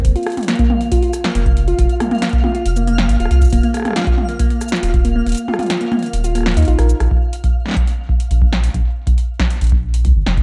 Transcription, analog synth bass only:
\new Staff \with { instrumentName = "Analog synth bass" } { \clef bass \time 4/4 \key ees \mixolydian \tempo 4 = 138 f,,16 r2 r8. f,,8. r16 | f,,16 r4. r16 f,,4 aes,,16 ees,,16 c,16 r16 | ees,,16 r2 r8. ees,,8. r16 | ees,,16 r4. r16 ees,,4 ees,16 bes,,16 bes,,16 r16 |
bes,,16 r2 r8. bes,,8. r16 | bes,,16 r4. r16 bes,,4 des,16 aes,,16 f,,16 r16 | }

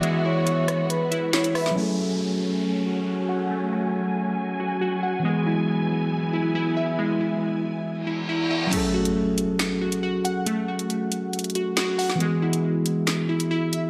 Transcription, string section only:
\new Staff \with { instrumentName = "String section" } { \time 4/4 \key fis \minor \tempo 4 = 138 << { <e fis'>1 | <fis gis''>1~ | <fis gis''>1~ | <fis gis''>1~ |
<fis gis''>1 | r1 | r1 | r1 | } \\ { <gis b>1 | <a cis'>1~ | <a cis'>1 | <b e'>1~ |
<b e'>1 | r1 | r1 | r1 | } >> }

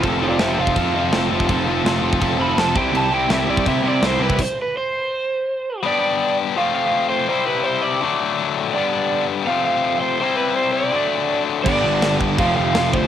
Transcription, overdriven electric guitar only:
\new Staff \with { instrumentName = "Overdriven electric guitar" } { \time 4/4 \key f \lydian \tempo 4 = 165 r8 <f' d''>8 <g' e''>8 f''2~ f''8~ | f''8 r2 b''8 a''8 g''8 | a''8 g''8 e''8 d''8 e''8 d''8 c''8 b'8 | c''8 b'8 c''2. |
d''4. r8 f''8 f''4 c''8 | c''8 b'8 c''8 d''2 r8 | d''4. r8 f''8 f''4 c''8 | c''8 b'8 c''8 d''2 r8 |
d''4. r8 f''8 f''4 c''8 | }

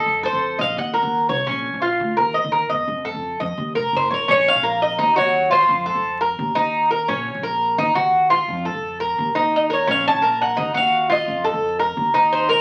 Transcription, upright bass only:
\new Staff \with { instrumentName = "Upright bass" } { \clef bass \time 4/4 \key ees \dorian \tempo 4 = 172 f,8. f,8. bes,,8 ees,8. ees,8. c,8 | bes,,8. bes,,8. d,8 ees,8. ees,8. e,8 | f,8. f,8. f,8 ees,8 f,,8 ges,,8 a,,8 | bes,,8. bes,,4~ bes,,16 ees,8 ees,4. |
f,8. f,4~ f,16 ees,8 ees,4. | bes,,8. bes,,4~ bes,,16 ees,8 ees,4. | f,8. f,4~ f,16 ees,8 ees,4. | bes,,8. bes,,4~ bes,,16 ees,8 ees,4. |
f,8. f,4~ f,16 ees,8 ees,4. | }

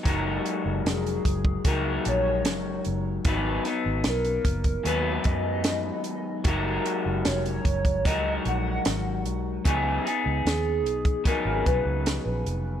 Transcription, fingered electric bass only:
\new Staff \with { instrumentName = "Fingered electric bass" } { \clef bass \time 4/4 \key fis \major \tempo 4 = 75 fis,,8 r16 fis,,16 eis,,8 fis,,8 cis,8 ais,,8 fis,,8 fis,,8 | gis,,8 r16 gis,,16 b,,8 fis,,8 dis,8 fis,4 r8 | fis,,8 r16 fis,,16 eis,,8 fis,,8 cis,8 ais,,8 gis,,8 b,,8 | cis,8 r16 cis,16 dis,8 b,,8 r16 gis,,16 b,,16 cis,8 ais,,16 eis,,8 | }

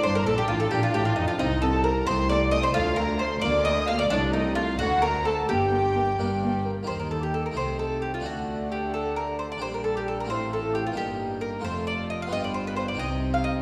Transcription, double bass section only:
\new Staff \with { instrumentName = "Double bass section" } { \clef bass \time 6/8 \key g \minor \tempo 4. = 88 g,,8 bes,,8 a,,8 bes,,8 a,,8 f,,8 | c,4. c,4. | d,4. d,4. | c,4. d,4. |
g,,4. g,,4. | ees,4. c,4. | d,2. | bes,,4. a,,4. |
g,,4. f,,4. | g,,4. c,4. | }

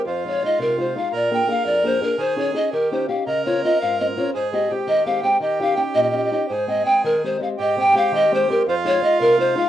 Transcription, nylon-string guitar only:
\new Staff \with { instrumentName = "Nylon-string guitar" } { \time 6/8 \key aes \major \tempo 4. = 112 f,8 <aes ees' f'>8 <aes ees' f'>8 c8 <aes ees' f'>8 <aes ees' f'>8 | bes,8 <bes d' aes'>8 <bes d' aes'>8 f,8 <bes d' aes'>8 <bes d' aes'>8 | ees8 <des' ees' aes'>8 <des' ees' aes'>8 ees8 <des' ees' g'>8 <des' ees' g'>8 | des8 <c' des' f'>8 <c' des' f'>8 aes,8 <c' des' f'>8 <c' des' f'>8 |
aes,8 <aes c' g'>8 <aes c' g'>8 ees8 <aes c' g'>8 <aes c' g'>8 | ees8 <des' ees' g'>8 <des' ees' g'>8 bes,8 <des' ees' g'>8 <des' ees' g'>8 | aes,8 <aes c' g''>8 <aes c' g''>8 ees8 <aes c' g'>8 <aes c' g'>8 | aes,8 <aes c' g'>8 <aes c' g'>8 ees8 <aes c' g'>8 <aes c' g'>8 |
f,8 <aes ees' f'>8 <aes ees' f'>8 c8 <aes ees' f'>8 <aes ees' f'>8 | }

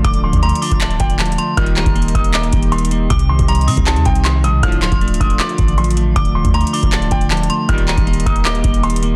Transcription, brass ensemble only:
\new Staff \with { instrumentName = "Brass ensemble" } { \clef bass \time 4/4 \key d \phrygian \tempo 4 = 157 r1 | <bes, ees g>8. r2. r16 | r1 | <a, d f>8. r2. r16 |
r1 | <bes, ees g>8. r2. r16 | }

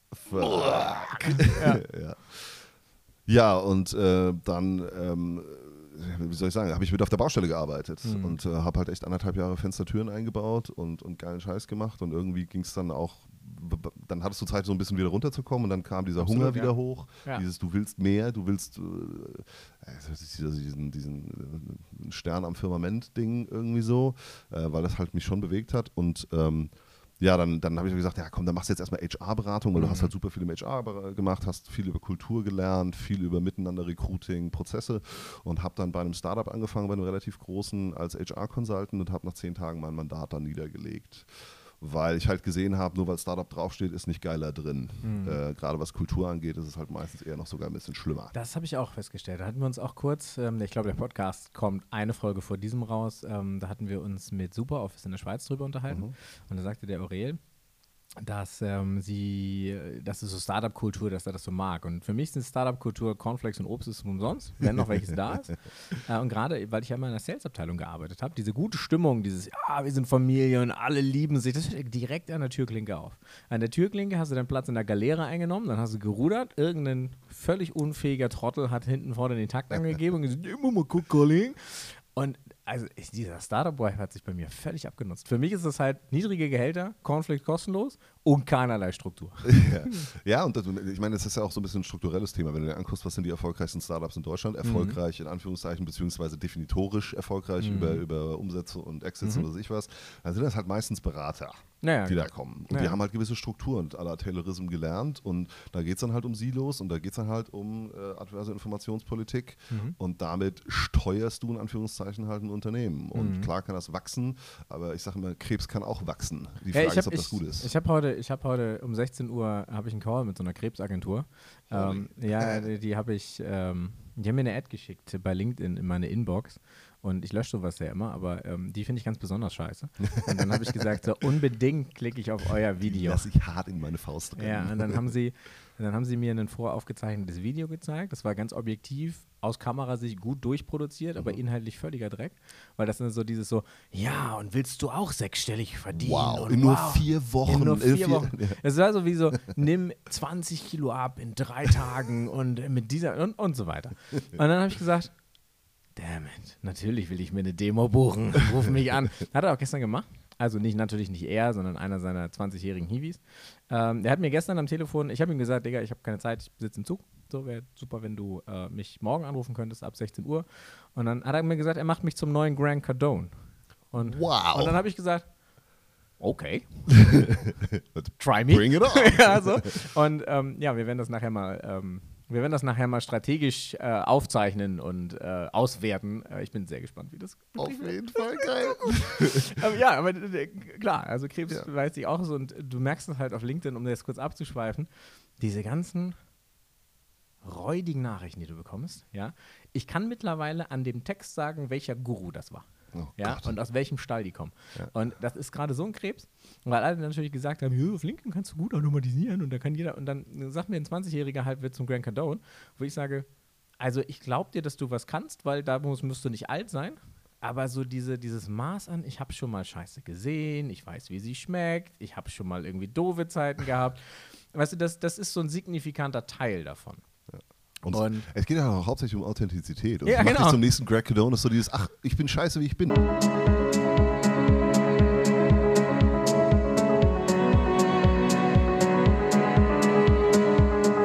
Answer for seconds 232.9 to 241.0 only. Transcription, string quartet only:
\new Staff \with { instrumentName = "String quartet" } { \time 4/4 \key a \major \tempo 4 = 118 << { <gis e'>1~ | <gis e'>1 | <a fis'>1 | <gis e'>1 | } \\ { cis1~ | cis1 | <d b>1~ | <d b>1 | } >> }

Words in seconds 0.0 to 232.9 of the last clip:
ja. ja. und äh, dann ähm, wie soll ich sagen, habe ich mit auf der Baustelle gearbeitet Mhm. und äh, habe halt echt anderthalb Jahre Fenstertüren eingebaut und, und geilen Scheiß gemacht und irgendwie ging es dann auch, dann hattest du Zeit so ein bisschen wieder runterzukommen und dann kam dieser Absolut, Hunger ja. wieder hoch, Ja. dieses du willst mehr, du willst äh, dieser- diesen, diesen äh, Stern am Firmament-Ding irgendwie so, äh, weil das halt mich schon bewegt hat und ähm, ja, dann, dann habe ich gesagt, ja komm, dann machst du jetzt erstmal HR-Beratung, weil du hast halt super viel im HR ber- gemacht, hast viel über Kultur gelernt, viel über Miteinander, Recruiting, Prozesse und habe dann bei einem Startup angefangen, bei einem relativ großen als HR-Consultant und habe nach zehn Tagen mein Mandat dann niedergelegt. Weil ich halt gesehen habe, nur weil Startup draufsteht, ist nicht geiler drin. Äh, Gerade was Kultur angeht, ist es halt meistens eher noch sogar ein bisschen schlimmer. Das habe ich auch festgestellt. Da hatten wir uns auch kurz, ähm, ich glaube, der Podcast kommt eine Folge vor diesem raus. Ähm, da hatten wir uns mit SuperOffice in der Schweiz drüber unterhalten. Und da sagte der Aurel, dass ähm, sie, das ist so Startup-Kultur, dass er das so mag. Und für mich sind Startup-Kultur Cornflakes und Obst ist umsonst, wenn noch welches da ist. Äh, und gerade, weil ich ja immer in der Sales-Abteilung gearbeitet habe, diese gute Stimmung, dieses, ja, wir sind Familie und alle lieben sich, das steht direkt an der Türklinke auf. An der Türklinke hast du deinen Platz in der Galeere eingenommen, dann hast du gerudert, irgendein völlig unfähiger Trottel hat hinten vorne den Takt angegeben und gesagt, immer mal guck, Kollege. Und also ich, dieser Startup-Boy hat sich bei mir völlig abgenutzt. Für mich ist das halt niedrige Gehälter, Cornflakes kostenlos und keinerlei Struktur. ja. ja, und das, ich meine, das ist ja auch so ein bisschen ein strukturelles Thema. Wenn du dir anguckst, was sind die erfolgreichsten Startups in Deutschland? Erfolgreich in Anführungszeichen, beziehungsweise definitorisch erfolgreich über, über Umsätze und Exits oder weiß ich was, dann sind das halt meistens Berater, Naja, die da kommen. Und die Ja. haben halt gewisse Strukturen la Taylorism gelernt und da geht es dann halt um Silos und da geht es dann halt um äh, adverse Informationspolitik und damit steuerst du in Anführungszeichen halt ein Unternehmen. Und klar kann das wachsen, aber ich sage immer, Krebs kann auch wachsen. Die Frage ich ist, hab, ob das ich, gut ist. Ich habe heute, ich hab heute um 16 Uhr ich einen Call mit so einer Krebsagentur. Ähm, ja, die, die habe ich, ähm, die haben mir eine Ad geschickt bei LinkedIn in meine Inbox und ich lösche sowas ja immer, aber ähm, die finde ich ganz besonders scheiße. Und dann habe ich gesagt, so unbedingt klicke ich auf euer Video. Lass ich hart in meine Faust rennen. Ja, und dann haben sie, dann haben sie mir ein voraufgezeichnetes Video gezeigt. Das war ganz objektiv, aus Kamerasicht gut durchproduziert, Mhm. aber inhaltlich völliger Dreck. Weil das ist so dieses so, ja, und willst du auch sechsstellig verdienen? Wow, und in nur wow. vier Wochen. In nur äh, vier Wochen. Es war so wie so, nimm 20 Kilo ab in drei Tagen und mit dieser und, und so weiter. Und dann habe ich gesagt, damn it, natürlich will ich mir eine Demo buchen. Ruf mich an. Hat er auch gestern gemacht. Also nicht natürlich nicht er, sondern einer seiner 20-jährigen Hiwis. Ähm, der hat mir gestern am Telefon, ich habe ihm gesagt, Digga, ich habe keine Zeit, ich sitze im Zug. So wäre super, wenn du äh, mich morgen anrufen könntest ab 16 Uhr. Und dann hat er mir gesagt, er macht mich zum neuen Grant Cardone. Und, Wow. Und dann habe ich gesagt, okay. Try me. Bring it on. ja, so. Und ähm, ja, wir werden das nachher mal, ähm, wir werden das nachher mal strategisch äh, aufzeichnen und äh, auswerten. Äh, ich bin sehr gespannt, wie das Auf wirklich wird. jeden Fall geil. aber ja, aber äh, klar, also Krebs weiß ich auch so und du merkst es halt auf LinkedIn, um das kurz abzuschweifen, diese ganzen räudigen Nachrichten, die du bekommst, ja. Ich kann mittlerweile an dem Text sagen, welcher Guru das war. Oh ja, Gott. und aus welchem Stall die kommen. Ja. Und das ist gerade so ein Krebs, weil alle natürlich gesagt haben, "Ja, auf LinkedIn kannst du gut automatisieren und da kann jeder, und dann sagt mir ein 20-Jähriger halt wird zum Grand Cardone, wo ich sage, also ich glaube dir, dass du was kannst, weil da muss, musst du nicht alt sein, aber so diese, dieses Maß an, ich habe schon mal Scheiße gesehen, ich weiß, wie sie schmeckt, ich habe schon mal irgendwie doofe Zeiten gehabt. Weißt du, das, das ist so ein signifikanter Teil davon. Und, Und- es geht ja auch hauptsächlich um Authentizität. Und Ja, das macht genau. zum nächsten Greg Cadone ist so dieses, ach, ich bin scheiße, wie ich bin.